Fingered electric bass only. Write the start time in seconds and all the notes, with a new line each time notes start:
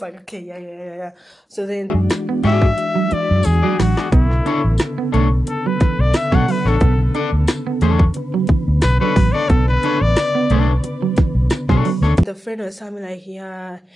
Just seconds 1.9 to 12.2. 1.94 F#2
2.44 G#2
3.12 muted fingered electric bass stroke
3.31 F#2
3.47 E2
3.80 A1
4.12 B1
4.64 A1
5.14 B1
5.81 muted fingered electric bass stroke
5.99 B1
6.32 B2
6.65 A1
6.81 B1
7.33 D2
7.82 E2
8.49 muted fingered electric bass stroke
8.68 D2
8.84 B1
9.16 A1
9.49 B1
10.01 A1
10.50 B1
11.18 muted fingered electric bass stroke
11.35 B1
11.69 B2
12.02 D2
12.18 E2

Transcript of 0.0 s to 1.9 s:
like, okay, yeah, yeah, yeah, yeah. So then